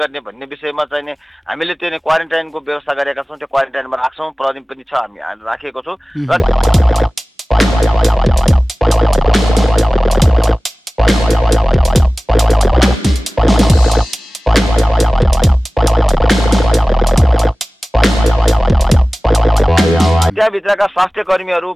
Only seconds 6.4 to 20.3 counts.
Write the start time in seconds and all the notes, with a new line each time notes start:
6.42 E1
6.63 A1, closed hi-hat
6.74 A1, kick, closed hi-hat
6.96 closed hi-hat
7.18 closed hi-hat
7.39 closed hi-hat
7.50 A1
7.61 snare, clap, closed hi-hat
7.72 A1
7.83 closed hi-hat
7.94 A1
8.04 closed hi-hat
8.16 E1
8.26 kick
8.37 closed hi-hat
8.48 kick, closed hi-hat
8.70 closed hi-hat
8.81 A1
8.91 closed hi-hat
9.13 closed hi-hat
9.24 A1
9.35 snare, clap, closed hi-hat
9.57 snare, closed hi-hat
9.68 A1
9.78 closed hi-hat
9.90 E1
10.11 closed hi-hat
10.22 A1, kick, closed hi-hat
10.44 closed hi-hat
10.65 closed hi-hat
10.87 closed hi-hat
10.98 A1
11.09 snare, clap, closed hi-hat
11.20 A1
11.31 closed hi-hat
11.42 A1
11.52 closed hi-hat
11.63 E1
11.74 kick
11.85 closed hi-hat
11.96 kick, closed hi-hat
12.18 closed hi-hat
12.29 A1
12.39 closed hi-hat
12.50 closed hi-hat
12.61 closed hi-hat
12.72 B1
12.83 snare, clap, closed hi-hat
13.04 kick, snare, closed hi-hat
13.16 closed hi-hat
13.26 closed hi-hat
13.37 A1
13.48 snare
13.59 snare, closed hi-hat
13.70 A1, kick, closed hi-hat, crash
13.92 closed hi-hat
14.13 closed hi-hat
14.35 closed hi-hat
14.46 A1
14.57 snare, clap, closed hi-hat
14.68 A1
14.78 closed hi-hat
14.90 A1
15.00 closed hi-hat
15.11 E1
15.22 kick
15.33 closed hi-hat
15.44 kick, closed hi-hat
15.65 closed hi-hat
15.77 A1
15.87 closed hi-hat
16.09 closed hi-hat
16.20 A1
16.31 snare, clap, closed hi-hat
16.52 snare, closed hi-hat
16.64 A1
16.74 closed hi-hat
16.85 E1
17.07 closed hi-hat
17.18 A1, kick, closed hi-hat
17.39 closed hi-hat
17.61 closed hi-hat
17.83 closed hi-hat
17.94 A1
18.04 snare, clap, closed hi-hat
18.16 A1
18.26 closed hi-hat
18.37 A1
18.48 closed hi-hat
18.59 E1
18.70 kick
18.81 closed hi-hat
18.91 kick, closed hi-hat
19.13 closed hi-hat
19.24 A1
19.35 closed hi-hat
19.57 closed hi-hat
19.68 E2
19.78 snare, clap, closed hi-hat
20.00 snare, closed hi-hat
20.22 closed hi-hat